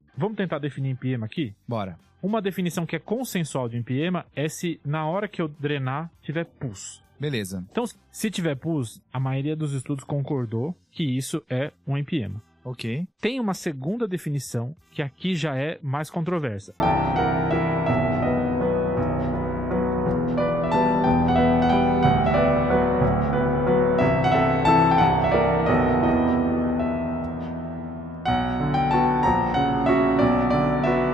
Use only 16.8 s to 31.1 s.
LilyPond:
<<
  \new Staff \with { instrumentName = "Grand piano" } { \time 3/4 \key e \minor \tempo 4 = 179 g''4 fis''4 e''4 | e''4 dis''2~ | dis''2~ dis''8 r8 | r4 d''8. e''16 a''4 |
g''8. fis''16 e''8. fis''16 g''4 | fis''8. e''16 d''2~ | d''2~ d''8 r8 | e''8. fis''16 e''4 a''8. g''16 |
fis''8. e''16 d''4 dis''4 | dis''2 e''4~ | e''2~ e''8 r8 | \key b \minor fis''4. g''8 a''4 |
ais''4 fis''4 e''4 | d''4 d''4 e''4 | }
  \new Staff \with { instrumentName = "Grand piano" } { \time 3/4 \key e \minor <c,, c,>4 <e' bes'>4 <e e' bes'>4 | <b,,, b,,>4 <b b'>4 <fis b b'>4 | <b,,, b,,>4 <b b'>4 <fis b b'>4 | <e,, e,>4 <b b'>4 <g b b'>4 |
<e,, e,>4 <b b'>4 <g b b'>4 | <d,, d,>4 <b b'>4 <fis b b'>4 | <d,, d,>4 <b b'>4 <fis b b'>4 | <c,, c,>4 <c' a'>4 <e c' a'>4 |
<c,, c,>4 <bes bes'>4 <b,,, b,, fis b a'>4 | <e, e b g'>2.~ | <e, e b g'>2. | \key b \minor b,,4 d4 <b fis'>4 |
ais,,4 cis4 <cis' fis'>4 | b,,4 d4 <b fis'>4 | }
>>